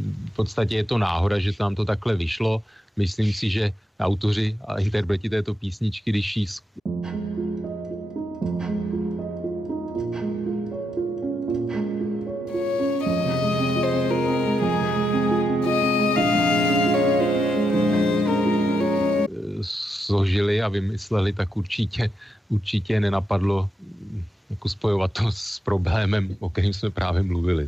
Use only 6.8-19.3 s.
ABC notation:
X:1
M:3/4
L:1/8
Q:1/4=116
K:Fm
V:1 name="Violin"
z6 | z6 | z6 | z4 d2 |
e3 c B2 | A3 z e2 | f3 d c2 | c2 B2 d2 |]
V:2 name="Felt piano"
F,, A, F e F E | F,, A, F e F E | B,, A, F d F D | B,, A, F d F D |
(3F,, C, A, (3C F C (3F C A, | (3F,, C, A, (3C F C (3F C A, | (3B,,, F,, A, (3D F D (3F D A, | (3B,,, F,, A, (3D F D (3F D A, |]
V:3 name="Cello" clef=bass
z6 | z6 | z6 | z6 |
A,6- | A,6 | A,6- | A,4- A, z |]